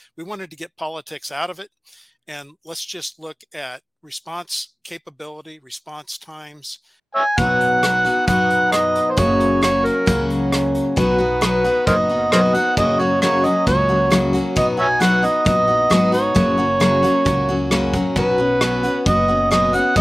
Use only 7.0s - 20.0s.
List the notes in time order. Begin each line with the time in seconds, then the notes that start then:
7.15 C#5 E5 G#5
7.37 B1 B2 F#3 B3 D#4 F#4 F#5, kick, closed hi-hat
7.61 closed hi-hat
7.83 F#3 B3 D#4 F#4, cross-stick, closed hi-hat
8.05 B3 D#4 F#4, closed hi-hat
8.27 F#2 B2 F#3 B3 D#4 F#4 F#5, kick, closed hi-hat
8.50 closed hi-hat
8.72 D#5, cross-stick, closed hi-hat
8.95 closed hi-hat
9.11 C5
9.17 F#1 F#2 C#3 F#3 A#3 C#4 F#4 C#5, kick, closed hi-hat
9.40 closed hi-hat
9.62 F#3 A#3 C#4 F#4 C#5, cross-stick, closed hi-hat
9.85 A#4, closed hi-hat
10.06 C#2 F#2 C#3 F#3 A#3 C#4 F#4, kick, closed hi-hat
10.30 closed hi-hat
10.52 cross-stick, closed hi-hat
10.75 closed hi-hat
10.96 B1 B2 F#3 B3 D#4 F#4 B4, kick, closed hi-hat
11.18 B3 D#4 F#4
11.41 B2 F#3 B3 D#4 F#4, cross-stick, closed hi-hat
11.64 B3 D#4 F#4, closed hi-hat
11.87 F#1 F#3 B3 D#4 F#4 A#4 C5 D#5, kick, closed hi-hat
12.10 B3 D#4 F#4
12.32 B2 F#3 B3 D#4 F#4 A#4 C5 D#5, cross-stick, closed hi-hat
12.54 B3 D#4 F#4 F#5, closed hi-hat
12.77 F#1 F#2 C#3 F#3 A#3 C#4 F#4 D#5, kick, closed hi-hat
12.99 F#3 A#3 C#4 F#4 C#5
13.22 F#2 C#3 F#3 A#3 C#4 F#4 C#5, cross-stick, closed hi-hat
13.44 F#3 A#3 C#4 F#4 D#5, closed hi-hat
13.66 C#2 F#3 A#3 C#4 F#4 C#5, kick, closed hi-hat
13.89 F#3 A#3 C#4 F#4
14.10 F#2 C#3 F#3 A#3 C#4 F#4, cross-stick, closed hi-hat
14.33 F#3 A#3 C#4 F#4, closed hi-hat
14.56 B1 B2 F#3 B3 D#4 F#4 D#5, kick, closed hi-hat
14.77 B3 D#4 F#4 C#5 E5 G#5
15.00 B2 F#3 B3 D#4 F#4 F#5, cross-stick, closed hi-hat
15.23 B3 D#4 F#4 D#5, closed hi-hat
15.45 A#1 F#3 B3 D#4 F#4 D#5, kick, closed hi-hat
15.68 B3 D#4 F#4
15.90 G#1 B2 F#3 B3 D#4 F#4, cross-stick, closed hi-hat
16.12 B3 D#4 F#4 C#5, closed hi-hat
16.35 F#1 F#2 C#3 F#3 A#3 C#4 F#4, kick, closed hi-hat
16.58 F#3 A#3 C#4 F#4
16.80 F#2 C#3 F#3 A#3 C#4 F#4, cross-stick, closed hi-hat
17.03 F#3 A#3 C#4 F#4, closed hi-hat
17.25 C#2 F#3 A#3 C#4 F#4, kick, closed hi-hat
17.49 F#3 A#3 C#4 F#4
17.71 F#2 C#3 F#3 A#3 C#4 F#4, cross-stick, closed hi-hat
17.93 F#3 A#3 C#4 F#4, kick, closed hi-hat
18.16 B1 B2 F#3 B3 C#4 F#4 B4, kick, closed hi-hat
18.38 B3 C#4 F#4
18.61 B2 F#3 B3 C#4 F#4, cross-stick, closed hi-hat
18.83 B3 C#4 F#4, closed hi-hat
19.06 F#1 F#3 B3 C#4 F#4 D#5, kick, closed hi-hat
19.28 B3 C#4 F#4
19.51 B2 F#3 B3 C#4 F#4 D#5, cross-stick, closed hi-hat
19.73 B3 C#4 F#4 F#5, closed hi-hat
19.96 F#1 F#2 C#3 F#3 A#3 C#4 D#5, kick, closed hi-hat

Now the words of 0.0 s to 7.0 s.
We wanted to get politics out of it. And let's just look at response capability, response times,